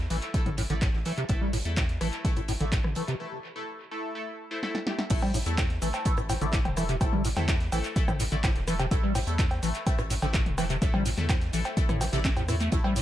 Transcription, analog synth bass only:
0.10 A1
0.46 A1
0.70 A1
0.94 A1
1.29 A1
1.65 E2
2.01 A1
2.37 A1
2.60 A1
2.84 A1
5.10 A1
5.46 E2
5.82 A1
6.18 A1
6.41 A1
6.65 E1
7.01 A1
7.37 E2
7.72 A1
8.08 A1
8.32 A1
8.56 E1
8.91 A1
9.27 E2
9.63 A1
9.99 A1
10.22 A1
10.46 E1
10.82 A1
11.18 E2
11.53 A1
11.89 A1
12.13 A1
12.37 E2
12.72 A1

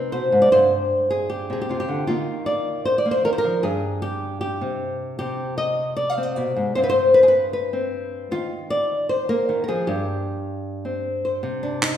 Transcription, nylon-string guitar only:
Already playing: C3 C4 D#4 B4
0.12 B2 C5
0.32 G#2
0.42 D5
0.52 G2 C5
1.10 G#4
1.30 G4
1.50 C3 G#4
1.61 G4
1.69 C3 F4
1.80 G4
1.88 D3
2.07 D#3 A#3 D#4 F4
2.46 D5
2.85 C5
2.98 D5
3.06 A#3
3.11 C5
3.24 D#3 A#4
3.33 C5
3.38 A#4
3.44 F3
3.63 G2 G#4
4.02 G4
4.41 G4
4.61 C3
5.19 C3 G4
5.58 D#5
5.96 D5
6.10 F5
6.18 C4
6.23 D#5
6.36 B2 D5
6.56 G#2
6.75 G2 C4 C5
6.83 B4
6.90 C5
7.14 B4
7.23 G#4
7.28 B4
7.53 B4
7.73 C4
8.31 D#3 F4
8.70 D5
9.09 C5
9.29 A#3 A#4
9.49 D#3
9.64 A#4
9.68 F3 G#4
9.87 G2 G4
10.85 C4
11.25 C5
11.43 C3
11.63 D4
11.82 D#4

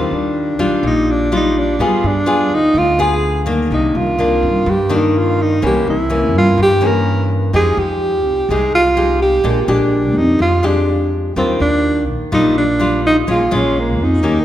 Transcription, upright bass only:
Already playing: D#2
0.11 D#2
0.59 A#1
0.83 A#1
1.79 G2
2.04 G2
2.51 D2
2.74 D2
3.71 C2
3.95 C2
4.42 G2
4.66 G2
5.63 C2
5.87 C2
6.34 G2
6.58 G2
7.53 F2
7.77 F2
8.24 C2
8.49 C2
9.44 A#1
9.68 A#1
10.16 F2
10.40 F2
11.36 D#2
11.60 D#2
12.08 A#1
12.32 A#1
13.28 A#1
13.52 A#1
14.00 F2
14.24 D#2

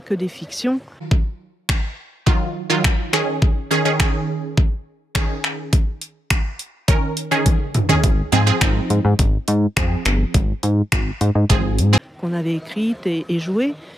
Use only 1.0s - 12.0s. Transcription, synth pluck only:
Already playing: D#3 F#3 F4
2.26 D#3 F#3 F4
2.70 D#3 F#3 F4
3.13 D#3 C#4 G#4
3.71 D#3 C#4 G#4
3.85 D#3 C#4 G#4
3.99 D#3 C#4 G#4
5.15 D#3 C#4 G#4
6.88 D#3 C#4 A#4
7.31 D#3 C#4 G#4
7.89 D#3 C#4 G#4
8.32 F3 C4 G#4
8.46 F3 C4 G#4
8.61 F3 C4 D#4
9.76 F3 C4 G#4
11.49 F3 C4 G#4
11.93 F3 C4 G#4

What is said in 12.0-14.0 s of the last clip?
qu'on avait écrite et, et jouée.